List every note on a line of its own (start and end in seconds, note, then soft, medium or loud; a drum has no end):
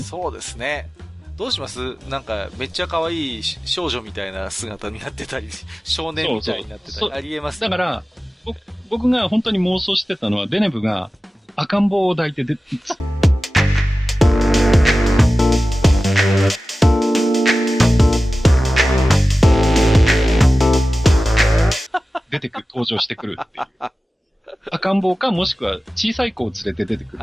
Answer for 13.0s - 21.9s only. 13.00 13.22 D2 loud
13.23 kick loud
13.23 closed hi-hat soft
13.44 closed hi-hat soft
13.56 14.19 G1 loud
13.56 clap loud
13.56 closed hi-hat medium
13.76 clap soft
14.09 closed hi-hat medium
14.21 15.17 G1 loud
14.21 15.34 A#3 medium
14.21 15.34 D4 medium
14.21 15.34 F4 medium
14.21 15.34 A4 medium
14.21 kick loud
14.21 open hi-hat soft
14.41 open hi-hat soft
14.54 snare soft
14.54 open hi-hat medium
14.73 kick loud
14.73 open hi-hat soft
14.87 clap loud
14.87 open hi-hat soft
15.06 open hi-hat soft
15.19 15.82 A#1 loud
15.19 kick medium
15.19 open hi-hat medium
15.39 15.54 A#3 medium
15.39 15.54 D4 medium
15.39 15.54 F4 medium
15.39 15.54 A4 medium
15.39 open hi-hat soft
15.52 open hi-hat soft
15.72 open hi-hat soft
15.84 16.01 G1 loud
15.84 kick loud
15.84 open hi-hat medium
16.04 16.48 G2 medium
16.04 open hi-hat soft
16.17 clap loud
16.17 open hi-hat soft
16.37 open hi-hat soft
16.40 open hi-hat soft
16.44 open hi-hat soft
16.47 open hi-hat soft
16.50 open hi-hat medium
16.55 open hi-hat soft
16.64 open hi-hat soft
16.69 open hi-hat soft
16.82 17.95 A#3 medium
16.82 17.95 D4 medium
16.82 17.95 F4 medium
16.82 17.95 A4 medium
16.82 kick loud
16.82 open hi-hat soft
17.02 open hi-hat soft
17.15 snare soft
17.15 open hi-hat medium
17.34 open hi-hat soft
17.47 clap loud
17.47 open hi-hat soft
17.67 open hi-hat soft
17.80 18.44 A#1 loud
17.80 open hi-hat medium
18.00 18.15 A#3 medium
18.00 18.15 D4 medium
18.00 18.15 F4 medium
18.00 18.15 A4 medium
18.00 kick medium
18.00 open hi-hat soft
18.13 open hi-hat soft
18.33 open hi-hat soft
18.45 19.08 C2 loud
18.45 kick loud
18.45 open hi-hat medium
18.65 open hi-hat soft
18.78 clap loud
18.78 open hi-hat soft
18.98 open hi-hat soft
19.10 19.41 G1 loud
19.10 open hi-hat medium
19.30 open hi-hat soft
19.43 20.39 A1 loud
19.43 20.56 C4 medium
19.43 20.56 E4 medium
19.43 20.56 G4 medium
19.43 20.56 A4 medium
19.43 kick loud
19.43 open hi-hat soft
19.63 open hi-hat soft
19.76 snare soft
19.76 open hi-hat medium
19.95 kick loud
19.95 open hi-hat soft
20.08 clap loud
20.08 open hi-hat soft
20.28 open hi-hat soft
20.41 20.86 C2 loud
20.41 kick medium
20.41 open hi-hat medium
20.61 20.76 C4 medium
20.61 20.76 E4 medium
20.61 20.76 G4 medium
20.61 20.76 A4 medium
20.61 open hi-hat soft
20.73 open hi-hat soft
20.86 21.04 B1 loud
20.93 open hi-hat soft
21.06 21.23 A1 loud
21.06 kick loud
21.06 open hi-hat medium
21.26 21.69 A1 loud
21.26 open hi-hat soft
21.38 clap loud
21.38 open hi-hat soft
21.58 open hi-hat soft
21.71 open hi-hat medium